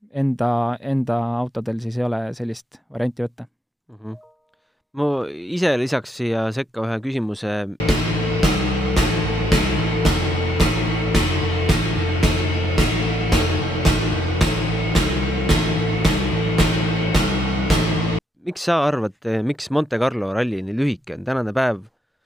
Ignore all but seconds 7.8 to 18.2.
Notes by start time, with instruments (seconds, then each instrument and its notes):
7.89 picked electric bass A1, kick, snare, crash
8.43 picked electric bass C2, kick, snare, crash
8.97 picked electric bass A1, kick, snare, crash
9.25 picked electric bass A1
9.51 picked electric bass C2, kick, snare, crash
9.78 picked electric bass A1
10.05 picked electric bass F1, kick, snare, crash
10.60 picked electric bass A1, kick, snare, crash
11.15 picked electric bass F1, kick, snare, crash
11.42 picked electric bass F1
11.69 picked electric bass A1, kick, snare, crash
11.97 picked electric bass F1
12.23 picked electric bass F1, kick, snare, crash
12.78 picked electric bass A1, kick, snare, crash
13.32 picked electric bass F1, kick, snare, crash
13.59 picked electric bass F1
13.85 picked electric bass A1, kick, snare, crash
14.12 picked electric bass F1
14.41 picked electric bass A1, kick, snare, crash
14.95 picked electric bass C2, kick, snare, crash
15.49 picked electric bass A1, kick, snare, crash
15.76 picked electric bass A1
16.05 picked electric bass C2, kick, snare, crash
16.32 picked electric bass A1
16.58 picked electric bass A1, kick, snare, crash
17.15 picked electric bass C2, kick, snare, crash
17.70 picked electric bass A1, kick, snare, crash
17.96 picked electric bass A1